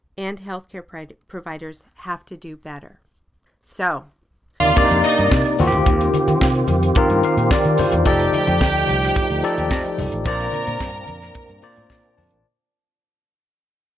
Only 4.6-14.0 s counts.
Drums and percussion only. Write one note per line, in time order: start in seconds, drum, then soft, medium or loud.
4.62 closed hi-hat soft
4.62 high conga medium
4.76 kick loud
4.76 closed hi-hat medium
4.76 muted conga soft
4.76 low conga medium
4.91 closed hi-hat medium
5.03 closed hi-hat medium
5.03 muted conga soft
5.18 closed hi-hat medium
5.30 kick loud
5.30 snare loud
5.30 muted conga soft
5.45 closed hi-hat soft
5.59 open hi-hat medium
5.59 muted conga soft
5.59 high conga medium
5.59 low conga medium
5.72 closed hi-hat soft
5.72 low conga medium
5.86 kick loud
5.86 closed hi-hat medium
6.01 closed hi-hat soft
6.14 closed hi-hat medium
6.14 muted conga soft
6.14 high conga medium
6.28 closed hi-hat medium
6.28 high conga medium
6.41 kick loud
6.41 snare loud
6.41 muted conga soft
6.55 closed hi-hat soft
6.68 closed hi-hat medium
6.68 muted conga soft
6.68 high conga loud
6.83 closed hi-hat soft
6.83 high conga medium
6.95 kick loud
6.95 closed hi-hat medium
6.95 muted conga soft
6.95 low conga medium
7.10 closed hi-hat soft
7.23 closed hi-hat medium
7.38 closed hi-hat soft
7.51 kick loud
7.51 snare loud
7.64 closed hi-hat soft
7.78 open hi-hat medium
7.78 muted conga soft
7.78 high conga medium
7.78 low conga medium
7.91 closed hi-hat soft
7.91 low conga medium
8.05 kick loud
8.05 closed hi-hat medium
8.05 muted conga soft
8.20 closed hi-hat medium
8.33 closed hi-hat medium
8.33 muted conga soft
8.33 high conga medium
8.47 closed hi-hat medium
8.47 high conga medium
8.61 kick loud
8.61 snare loud
8.74 closed hi-hat soft
8.87 closed hi-hat medium
8.87 muted conga soft
8.87 high conga medium
9.03 snare soft
9.03 closed hi-hat soft
9.16 kick loud
9.16 closed hi-hat medium
9.16 muted conga soft
9.16 low conga medium
9.31 closed hi-hat soft
9.44 closed hi-hat medium
9.44 muted conga soft
9.58 closed hi-hat soft
9.71 kick loud
9.71 snare loud
9.85 closed hi-hat soft
9.98 open hi-hat medium
9.98 muted conga soft
9.98 high conga medium
9.98 low conga medium
10.12 closed hi-hat soft
10.26 kick loud
10.26 closed hi-hat medium
10.26 muted conga soft
10.40 closed hi-hat medium
10.52 closed hi-hat medium
10.52 muted conga soft
10.52 high conga medium
10.67 closed hi-hat medium
10.67 high conga medium
10.80 kick loud
10.80 snare loud
10.94 closed hi-hat soft
11.06 closed hi-hat medium
11.06 high conga medium
11.22 snare soft
11.22 closed hi-hat medium
11.35 kick loud
11.35 closed hi-hat medium
11.35 muted conga soft
11.35 low conga medium
11.49 closed hi-hat soft
11.62 closed hi-hat medium
11.62 muted conga soft
11.76 closed hi-hat soft
11.90 kick loud
11.90 snare loud
12.04 closed hi-hat soft
12.18 open hi-hat medium
12.18 high conga medium
12.18 low conga medium
12.31 closed hi-hat medium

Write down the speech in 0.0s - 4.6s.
and healthcare providers have to do better. So,